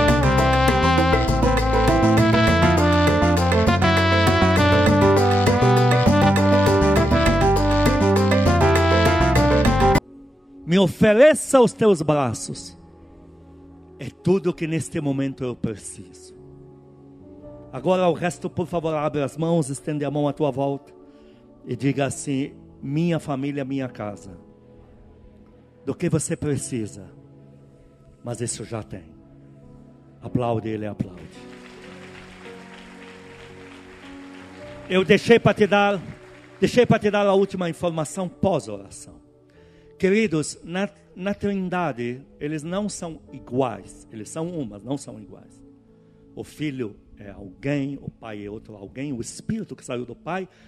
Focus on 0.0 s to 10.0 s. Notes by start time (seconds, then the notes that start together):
Already playing: D3 D4 D5
0.07 C2, high bongo, low bongo, high conga, high timbale, low timbale, short guiro, claves, maracas
0.23 G3 C4 G4 G5, high bongo, high conga, high timbale, short guiro, maracas
0.38 E3 E4 E5, high bongo, high conga, long guiro, maracas
0.53 high bongo, high conga, high timbale, maracas
0.68 G3 G4 G5, high bongo, high conga, high timbale, low timbale, short guiro, claves, maracas
0.82 E2 C4 C5 C6, high conga, short guiro, maracas
0.98 high bongo, high conga, high timbale, long guiro, maracas
1.12 B1 E4 E5 E6, high bongo, high conga, claves, maracas
1.27 A1 C4, high bongo, high conga, short guiro, maracas
1.42 B3 C4 B4 B5, low bongo, high conga, low timbale, short guiro, maracas
1.57 C4, high bongo, high conga, high timbale, long guiro, claves, maracas
1.72 A3 A4 B4, high conga, maracas
1.88 E3 E4 E5, high bongo, high conga, high timbale, low timbale, short guiro, maracas
2.02 A2 E3 E4 E5, high conga, short guiro, maracas
2.17 E4, high bongo, high conga, low conga, high timbale, long guiro, claves, maracas
2.32 A3 E4 A4 B4, high bongo, high conga, low conga, maracas
2.47 F2, high bongo, low bongo, high conga, high timbale, low timbale, short guiro, claves, maracas
2.62 F3 F4 F5, high bongo, high conga, high timbale, short guiro, maracas
2.77 F3 D4 F4 F5, high bongo, high conga, long guiro, maracas
2.92 high bongo, high conga, high timbale, maracas
3.07 A3 A4 C5, high bongo, high conga, high timbale, low timbale, short guiro, claves, maracas
3.21 F2 F3 F4 F5, high conga, short guiro, maracas
3.37 C4, high bongo, high conga, high timbale, long guiro, maracas
3.51 A3 A4 C5, high bongo, high conga, high timbale, claves, maracas
3.67 F#2 F4, high bongo, low bongo, high conga, low timbale, short guiro, maracas
3.81 F#3 E4 F#4 F#5, high bongo, high conga, high timbale, short guiro, maracas
3.97 high bongo, high conga, high timbale, claves, maracas
4.11 A3 A4 C5, high bongo, high conga, maracas
4.27 F#3 F#4 F#5, high bongo, high conga, high timbale, low timbale, short guiro, maracas
4.41 F#2 F#3 F#4 F#5, high conga, short guiro, maracas
4.56 D4, high bongo, high conga, low conga, high timbale, long guiro, claves, maracas
4.72 A3 A4 C5, high bongo, high conga, low conga, maracas
4.86 G2 D4, high bongo, low bongo, high conga, high timbale, low timbale, short guiro, claves, maracas
5.01 G3 G4 G5, high conga, high timbale, short guiro, maracas
5.16 G3 B3 G4 G5, high bongo, high conga, long guiro, maracas
5.31 high bongo, high conga, high timbale, maracas
5.46 B3 B4 D5, high bongo, high conga, high timbale, low timbale, short guiro, claves, maracas
5.61 B2 G3 G4 G5, high bongo, high conga, short guiro, maracas
5.76 high bongo, high conga, high timbale, long guiro, maracas
5.91 B3 B4 D5, high bongo, high conga, high timbale, claves, maracas
6.06 G2 D4, low bongo, high conga, low timbale, short guiro, maracas
6.21 G3 D4 G4 G5, low bongo, high conga, high timbale, short guiro, maracas
6.36 D4, high bongo, high conga, high timbale, long guiro, claves, maracas
6.51 B3 B4 D5, high bongo, high conga, maracas
6.66 G3 G4 G5, high bongo, high conga, high timbale, low timbale, short guiro, maracas
6.81 D2 G3 G4 G5, high conga, short guiro, maracas
6.96 E4, high bongo, high conga, low conga, high timbale, long guiro, claves, maracas
7.11 B3 E4 B4 D5, high bongo, high conga, low conga, maracas
7.25 G1, high bongo, low bongo, high conga, high timbale, low timbale, short guiro, claves, maracas
7.41 G3 G4 G5, high bongo, high conga, high timbale, short guiro, maracas
7.56 G3 D4 G4 G5, high bongo, high conga, long guiro, maracas
7.71 high bongo, high conga, high timbale, maracas
7.86 C4 C5 D5, high bongo, high conga, high timbale, low timbale, short guiro, claves, maracas
8.00 G2 G3 G4 G5, high conga, short guiro, maracas
8.15 C4, high bongo, high conga, high timbale, long guiro, maracas
8.31 C4 C5 D5, high bongo, high conga, high timbale, claves, maracas
8.45 F2 F4, high bongo, low bongo, high conga, low timbale, short guiro, maracas
8.61 F3 E4 G4 G5, high bongo, high conga, high timbale, short guiro, maracas
8.75 high bongo, high conga, high timbale, long guiro, claves, maracas
8.90 A3 A4 C5, high bongo, high conga, maracas
9.05 F3 F4 F5, high bongo, high conga, high timbale, low timbale, short guiro, maracas
9.19 C2 F3 F4 F5, high conga, short guiro, maracas
9.35 D4, high bongo, high conga, low conga, high timbale, long guiro, claves, maracas
9.50 A3 A4 C5, high bongo, high conga, maracas
9.65 G1 C4, high bongo, low bongo, high conga, high timbale, low timbale, short guiro, claves, maracas
9.80 G3 G4 G5, high bongo, high conga, high timbale, short guiro, maracas
9.94 G1 D4 E4 G4 B4, low bongo, high conga, high timbale, long guiro, claves, maracas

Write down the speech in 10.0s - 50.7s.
Me ofereça os teus braços. É tudo que neste momento eu preciso. Agora o resto, por favor, abre as mãos, estende a mão à tua volta e diga assim: minha família, minha casa. Do que você precisa, mas isso já tem. Aplaude ele, aplaude. Eu deixei para te dar, deixei para te dar a última informação pós-oração. Queridos, na, na Trindade, eles não são iguais, eles são uma, não são iguais. O filho é alguém, o pai é outro alguém, o espírito que saiu do pai